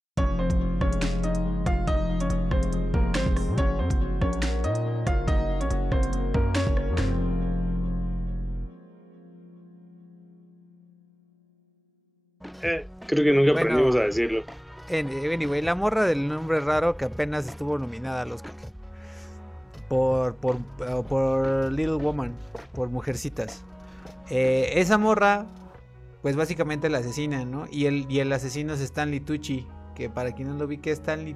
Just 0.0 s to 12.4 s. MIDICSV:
0, 0, Header, 1, 5, 480
1, 0, Start_track
1, 0, Tempo, 425532
1, 195, Time_signature, 4, 2, 24, 8
1, 13987, End_track
2, 0, Start_track
2, 0, Title_t, "Upright piano"
2, 0, Program_c, 0, 0
2, 199, Note_on_c, 0, 73, 100
2, 207, Note_on_c, 0, 61, 76
2, 396, Note_off_c, 0, 73, 0
2, 401, Note_off_c, 0, 61, 0
2, 438, Note_on_c, 0, 72, 83
2, 446, Note_on_c, 0, 60, 69
2, 888, Note_off_c, 0, 72, 0
2, 892, Note_off_c, 0, 60, 0
2, 915, Note_on_c, 0, 73, 79
2, 924, Note_on_c, 0, 61, 61
2, 1366, Note_off_c, 0, 73, 0
2, 1371, Note_off_c, 0, 61, 0
2, 1396, Note_on_c, 0, 75, 77
2, 1405, Note_on_c, 0, 63, 62
2, 1847, Note_off_c, 0, 75, 0
2, 1852, Note_off_c, 0, 63, 0
2, 1878, Note_on_c, 0, 77, 82
2, 1888, Note_on_c, 0, 65, 64
2, 2076, Note_off_c, 0, 77, 0
2, 2082, Note_off_c, 0, 65, 0
2, 2115, Note_on_c, 0, 75, 117
2, 2123, Note_on_c, 0, 63, 87
2, 2460, Note_off_c, 0, 75, 0
2, 2465, Note_off_c, 0, 63, 0
2, 2487, Note_on_c, 0, 73, 76
2, 2495, Note_on_c, 0, 61, 60
2, 2817, Note_off_c, 0, 73, 0
2, 2821, Note_off_c, 0, 61, 0
2, 2836, Note_on_c, 0, 72, 78
2, 2845, Note_on_c, 0, 60, 60
2, 3287, Note_off_c, 0, 72, 0
2, 3292, Note_off_c, 0, 60, 0
2, 3315, Note_on_c, 0, 70, 77
2, 3324, Note_on_c, 0, 58, 66
2, 3514, Note_off_c, 0, 70, 0
2, 3519, Note_off_c, 0, 58, 0
2, 3556, Note_on_c, 0, 72, 87
2, 3565, Note_on_c, 0, 60, 66
2, 4007, Note_off_c, 0, 72, 0
2, 4012, Note_off_c, 0, 60, 0
2, 4039, Note_on_c, 0, 73, 101
2, 4048, Note_on_c, 0, 61, 82
2, 4236, Note_off_c, 0, 73, 0
2, 4242, Note_off_c, 0, 61, 0
2, 4275, Note_on_c, 0, 72, 81
2, 4284, Note_on_c, 0, 60, 64
2, 4726, Note_off_c, 0, 72, 0
2, 4731, Note_off_c, 0, 60, 0
2, 4758, Note_on_c, 0, 73, 78
2, 4766, Note_on_c, 0, 61, 61
2, 5208, Note_off_c, 0, 73, 0
2, 5212, Note_off_c, 0, 61, 0
2, 5236, Note_on_c, 0, 75, 84
2, 5244, Note_on_c, 0, 63, 58
2, 5687, Note_off_c, 0, 75, 0
2, 5691, Note_off_c, 0, 63, 0
2, 5716, Note_on_c, 0, 77, 79
2, 5724, Note_on_c, 0, 65, 60
2, 5914, Note_off_c, 0, 77, 0
2, 5920, Note_off_c, 0, 65, 0
2, 5950, Note_on_c, 0, 75, 104
2, 5960, Note_on_c, 0, 63, 79
2, 6298, Note_off_c, 0, 75, 0
2, 6303, Note_off_c, 0, 63, 0
2, 6322, Note_on_c, 0, 73, 72
2, 6332, Note_on_c, 0, 61, 59
2, 6654, Note_off_c, 0, 73, 0
2, 6659, Note_off_c, 0, 61, 0
2, 6676, Note_on_c, 0, 72, 80
2, 6684, Note_on_c, 0, 60, 61
2, 7127, Note_off_c, 0, 72, 0
2, 7131, Note_off_c, 0, 60, 0
2, 7154, Note_on_c, 0, 70, 73
2, 7164, Note_on_c, 0, 58, 61
2, 7354, Note_off_c, 0, 70, 0
2, 7360, Note_off_c, 0, 58, 0
2, 7394, Note_on_c, 0, 73, 89
2, 7404, Note_on_c, 0, 61, 72
2, 7846, Note_off_c, 0, 73, 0
2, 7851, Note_off_c, 0, 61, 0
2, 7874, Note_on_c, 0, 60, 86
2, 9270, Note_off_c, 0, 60, 0
2, 13987, End_track
3, 0, Start_track
3, 0, Title_t, "Harp"
3, 0, Program_c, 1, 46
3, 194, Note_on_c, 1, 53, 98
3, 673, Note_on_c, 1, 65, 84
3, 915, Note_on_c, 1, 56, 100
3, 1144, Note_off_c, 1, 53, 0
3, 1157, Note_on_c, 1, 53, 82
3, 1392, Note_on_c, 1, 60, 80
3, 1623, Note_off_c, 1, 56, 0
3, 1637, Note_on_c, 1, 56, 91
3, 2095, Note_off_c, 1, 53, 0
3, 2108, Note_on_c, 1, 53, 89
3, 2594, Note_off_c, 1, 65, 0
3, 2599, Note_on_c, 1, 65, 82
3, 2816, Note_off_c, 1, 56, 0
3, 2829, Note_on_c, 1, 56, 93
3, 3061, Note_off_c, 1, 53, 0
3, 3075, Note_on_c, 1, 53, 78
3, 3312, Note_off_c, 1, 60, 0
3, 3317, Note_on_c, 1, 60, 79
3, 3542, Note_off_c, 1, 56, 0
3, 3555, Note_on_c, 1, 56, 97
3, 3789, Note_off_c, 1, 60, 0
3, 3793, Note_on_c, 1, 60, 84
3, 4040, Note_on_c, 1, 54, 99
3, 4091, Note_off_c, 1, 53, 0
3, 4091, Note_off_c, 1, 56, 0
3, 4108, Note_off_c, 1, 65, 0
3, 4517, Note_on_c, 1, 66, 79
3, 4756, Note_on_c, 1, 58, 97
3, 4973, Note_off_c, 1, 54, 0
3, 4987, Note_on_c, 1, 54, 72
3, 5234, Note_on_c, 1, 61, 85
3, 5302, Note_off_c, 1, 60, 0
3, 5473, Note_off_c, 1, 58, 0
3, 5477, Note_on_c, 1, 58, 90
3, 5697, Note_off_c, 1, 61, 0
3, 5702, Note_on_c, 1, 61, 82
3, 5943, Note_off_c, 1, 54, 0
3, 5957, Note_on_c, 1, 54, 90
3, 6429, Note_off_c, 1, 66, 0
3, 6434, Note_on_c, 1, 66, 81
3, 6668, Note_off_c, 1, 58, 0
3, 6673, Note_on_c, 1, 58, 97
3, 6897, Note_off_c, 1, 54, 0
3, 6911, Note_on_c, 1, 54, 77
3, 7150, Note_off_c, 1, 61, 0
3, 7155, Note_on_c, 1, 61, 86
3, 7388, Note_off_c, 1, 58, 0
3, 7392, Note_on_c, 1, 58, 87
3, 7630, Note_off_c, 1, 61, 0
3, 7635, Note_on_c, 1, 61, 82
3, 7808, Note_on_c, 1, 53, 86
3, 7853, Note_on_c, 1, 56, 82
3, 7876, Note_off_c, 1, 66, 0
3, 7898, Note_on_c, 1, 60, 78
3, 7932, Note_off_c, 1, 54, 0
3, 7943, Note_on_c, 1, 65, 98
3, 7966, Note_off_c, 1, 61, 0
3, 11019, Note_off_c, 1, 58, 0
3, 11609, Note_off_c, 1, 60, 0
3, 11654, Note_off_c, 1, 65, 0
3, 11740, Note_off_c, 1, 56, 0
3, 12121, Note_off_c, 1, 53, 0
3, 13987, End_track
4, 0, Start_track
4, 0, Title_t, "808-style bass"
4, 0, Program_c, 2, 38
4, 196, Note_on_c, 2, 29, 114
4, 548, Note_off_c, 2, 29, 0
4, 563, Note_on_c, 2, 29, 107
4, 803, Note_on_c, 2, 30, 103
4, 820, Note_off_c, 2, 29, 0
4, 910, Note_off_c, 2, 30, 0
4, 916, Note_on_c, 2, 29, 110
4, 1635, Note_on_c, 2, 30, 97
4, 1652, Note_off_c, 2, 29, 0
4, 1863, Note_off_c, 2, 30, 0
4, 1875, Note_on_c, 2, 29, 112
4, 2106, Note_off_c, 2, 29, 0
4, 2115, Note_on_c, 2, 29, 106
4, 2481, Note_on_c, 2, 30, 99
4, 2498, Note_off_c, 2, 29, 0
4, 2589, Note_off_c, 2, 30, 0
4, 2594, Note_on_c, 2, 29, 107
4, 2825, Note_off_c, 2, 29, 0
4, 2835, Note_on_c, 2, 29, 105
4, 3296, Note_off_c, 2, 29, 0
4, 3316, Note_on_c, 2, 29, 106
4, 3555, Note_on_c, 2, 32, 104
4, 3572, Note_off_c, 2, 29, 0
4, 3676, Note_off_c, 2, 32, 0
4, 3681, Note_on_c, 2, 29, 102
4, 3922, Note_on_c, 2, 48, 99
4, 3939, Note_off_c, 2, 29, 0
4, 4029, Note_off_c, 2, 48, 0
4, 4035, Note_on_c, 2, 30, 106
4, 4276, Note_on_c, 2, 42, 104
4, 4293, Note_off_c, 2, 30, 0
4, 4397, Note_off_c, 2, 42, 0
4, 4402, Note_on_c, 2, 30, 100
4, 4741, Note_off_c, 2, 30, 0
4, 4755, Note_on_c, 2, 34, 110
4, 5235, Note_on_c, 2, 46, 100
4, 5252, Note_off_c, 2, 34, 0
4, 5691, Note_off_c, 2, 46, 0
4, 5715, Note_on_c, 2, 30, 110
4, 5945, Note_off_c, 2, 30, 0
4, 5954, Note_on_c, 2, 30, 105
4, 6321, Note_on_c, 2, 34, 96
4, 6338, Note_off_c, 2, 30, 0
4, 6429, Note_off_c, 2, 34, 0
4, 6435, Note_on_c, 2, 30, 106
4, 6665, Note_off_c, 2, 30, 0
4, 6674, Note_on_c, 2, 30, 104
4, 7135, Note_off_c, 2, 30, 0
4, 7155, Note_on_c, 2, 42, 104
4, 7508, Note_off_c, 2, 42, 0
4, 7521, Note_on_c, 2, 30, 110
4, 7763, Note_on_c, 2, 42, 100
4, 7780, Note_off_c, 2, 30, 0
4, 7870, Note_off_c, 2, 42, 0
4, 7875, Note_on_c, 2, 29, 107
4, 9750, Note_off_c, 2, 29, 0
4, 13987, End_track
5, 0, Start_track
5, 0, Title_t, "Drums"
5, 195, Note_on_c, 9, 42, 75
5, 196, Note_on_c, 9, 36, 111
5, 308, Note_off_c, 9, 42, 0
5, 309, Note_off_c, 9, 36, 0
5, 563, Note_on_c, 9, 36, 96
5, 567, Note_on_c, 9, 42, 91
5, 676, Note_off_c, 9, 36, 0
5, 680, Note_off_c, 9, 42, 0
5, 915, Note_on_c, 9, 36, 92
5, 916, Note_on_c, 9, 37, 96
5, 1028, Note_off_c, 9, 36, 0
5, 1029, Note_off_c, 9, 37, 0
5, 1044, Note_on_c, 9, 42, 92
5, 1147, Note_on_c, 9, 26, 94
5, 1154, Note_off_c, 9, 42, 0
5, 1154, Note_on_c, 9, 38, 112
5, 1154, Note_on_c, 9, 42, 90
5, 1260, Note_off_c, 9, 26, 0
5, 1267, Note_off_c, 9, 38, 0
5, 1267, Note_off_c, 9, 42, 0
5, 1393, Note_on_c, 9, 42, 78
5, 1506, Note_off_c, 9, 42, 0
5, 1519, Note_on_c, 9, 42, 79
5, 1632, Note_off_c, 9, 42, 0
5, 1875, Note_on_c, 9, 36, 98
5, 1875, Note_on_c, 9, 37, 92
5, 1876, Note_on_c, 9, 42, 88
5, 1988, Note_off_c, 9, 36, 0
5, 1988, Note_off_c, 9, 37, 0
5, 1989, Note_off_c, 9, 42, 0
5, 2114, Note_on_c, 9, 42, 77
5, 2115, Note_on_c, 9, 36, 111
5, 2227, Note_off_c, 9, 42, 0
5, 2228, Note_off_c, 9, 36, 0
5, 2486, Note_on_c, 9, 42, 92
5, 2596, Note_off_c, 9, 42, 0
5, 2596, Note_on_c, 9, 42, 89
5, 2709, Note_off_c, 9, 42, 0
5, 2835, Note_on_c, 9, 36, 93
5, 2835, Note_on_c, 9, 37, 92
5, 2948, Note_off_c, 9, 36, 0
5, 2948, Note_off_c, 9, 37, 0
5, 2964, Note_on_c, 9, 42, 93
5, 3074, Note_off_c, 9, 42, 0
5, 3074, Note_on_c, 9, 42, 81
5, 3187, Note_off_c, 9, 42, 0
5, 3316, Note_on_c, 9, 36, 104
5, 3429, Note_off_c, 9, 36, 0
5, 3548, Note_on_c, 9, 26, 89
5, 3552, Note_on_c, 9, 42, 77
5, 3555, Note_on_c, 9, 38, 115
5, 3661, Note_off_c, 9, 26, 0
5, 3665, Note_off_c, 9, 42, 0
5, 3668, Note_off_c, 9, 38, 0
5, 3681, Note_on_c, 9, 36, 93
5, 3794, Note_off_c, 9, 36, 0
5, 3795, Note_on_c, 9, 37, 91
5, 3796, Note_on_c, 9, 46, 61
5, 3908, Note_off_c, 9, 37, 0
5, 3909, Note_off_c, 9, 46, 0
5, 4034, Note_on_c, 9, 42, 78
5, 4035, Note_on_c, 9, 36, 112
5, 4147, Note_off_c, 9, 42, 0
5, 4148, Note_off_c, 9, 36, 0
5, 4402, Note_on_c, 9, 36, 96
5, 4406, Note_on_c, 9, 42, 91
5, 4515, Note_off_c, 9, 36, 0
5, 4519, Note_off_c, 9, 42, 0
5, 4755, Note_on_c, 9, 36, 96
5, 4755, Note_on_c, 9, 37, 96
5, 4867, Note_off_c, 9, 36, 0
5, 4868, Note_off_c, 9, 37, 0
5, 4883, Note_on_c, 9, 42, 92
5, 4987, Note_on_c, 9, 26, 92
5, 4994, Note_off_c, 9, 42, 0
5, 4994, Note_on_c, 9, 38, 120
5, 4994, Note_on_c, 9, 42, 91
5, 5100, Note_off_c, 9, 26, 0
5, 5107, Note_off_c, 9, 38, 0
5, 5107, Note_off_c, 9, 42, 0
5, 5234, Note_on_c, 9, 42, 78
5, 5346, Note_off_c, 9, 42, 0
5, 5359, Note_on_c, 9, 42, 80
5, 5472, Note_off_c, 9, 42, 0
5, 5715, Note_on_c, 9, 36, 98
5, 5715, Note_on_c, 9, 37, 93
5, 5715, Note_on_c, 9, 42, 88
5, 5828, Note_off_c, 9, 36, 0
5, 5828, Note_off_c, 9, 37, 0
5, 5828, Note_off_c, 9, 42, 0
5, 5954, Note_on_c, 9, 42, 77
5, 5955, Note_on_c, 9, 36, 108
5, 6067, Note_off_c, 9, 42, 0
5, 6068, Note_off_c, 9, 36, 0
5, 6326, Note_on_c, 9, 42, 90
5, 6435, Note_off_c, 9, 42, 0
5, 6435, Note_on_c, 9, 42, 91
5, 6548, Note_off_c, 9, 42, 0
5, 6674, Note_on_c, 9, 36, 88
5, 6674, Note_on_c, 9, 37, 91
5, 6787, Note_off_c, 9, 36, 0
5, 6787, Note_off_c, 9, 37, 0
5, 6802, Note_on_c, 9, 42, 90
5, 6914, Note_off_c, 9, 42, 0
5, 6914, Note_on_c, 9, 42, 85
5, 7026, Note_off_c, 9, 42, 0
5, 7156, Note_on_c, 9, 36, 100
5, 7269, Note_off_c, 9, 36, 0
5, 7387, Note_on_c, 9, 26, 90
5, 7391, Note_on_c, 9, 42, 78
5, 7394, Note_on_c, 9, 38, 112
5, 7500, Note_off_c, 9, 26, 0
5, 7504, Note_off_c, 9, 42, 0
5, 7507, Note_off_c, 9, 38, 0
5, 7521, Note_on_c, 9, 36, 93
5, 7634, Note_off_c, 9, 36, 0
5, 7635, Note_on_c, 9, 37, 89
5, 7748, Note_off_c, 9, 37, 0
5, 7875, Note_on_c, 9, 38, 107
5, 7875, Note_on_c, 9, 39, 87
5, 7875, Note_on_c, 9, 43, 108
5, 7988, Note_off_c, 9, 38, 0
5, 7988, Note_off_c, 9, 39, 0
5, 7988, Note_off_c, 9, 43, 0
5, 13987, End_track
0, 0, End_of_file